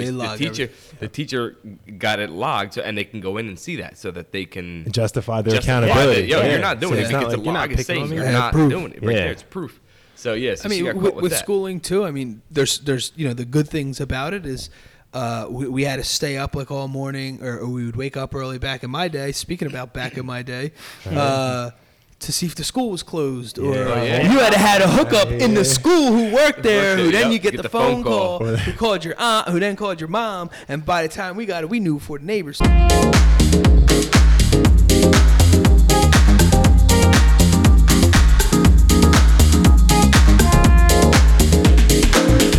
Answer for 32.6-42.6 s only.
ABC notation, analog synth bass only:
X:1
M:4/4
L:1/16
Q:1/4=120
K:Ebmix
V:1 name="Analog synth bass" clef=bass
E,,3 E,, z2 E,,2 z D,, z4 E,,, B,,, | F,,3 F,, z2 F,,2 E,, z2 E,, z A,, F,, F,,, | F,,3 F,, z2 F,,3 E,,2 F,, E,,,3 z | E,,3 E,, z2 E,,2 D,, z2 D,, z A,, E,, E,,, |
E,,3 E,, z2 E,,2 z3 E,,, z B,,, z E,,, |]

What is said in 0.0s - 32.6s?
the log teacher, the teacher got it logged, so and they can go in and see that, so that they can Justify their justify accountability. that, Yo, Yeah. you're not doing So it it's because not the like you're log not is saying you're not proof. doing it. Right Yeah. there, it's proof. So yeah, so I she mean, got with, with, with, that. schooling too. I mean, there's there's you know the good things about it is uh, we, we had to stay up like all morning, or, or we would wake up early back in my day. Speaking about back in my day. Uh, to see if the school was closed, or Yeah. Oh, yeah. you had to had a hookup in Yeah. the school who worked there, who then you get, Get the, the phone, phone call. call, who called your aunt, who then called your mom, and by the time we got it, we knew for the neighbors.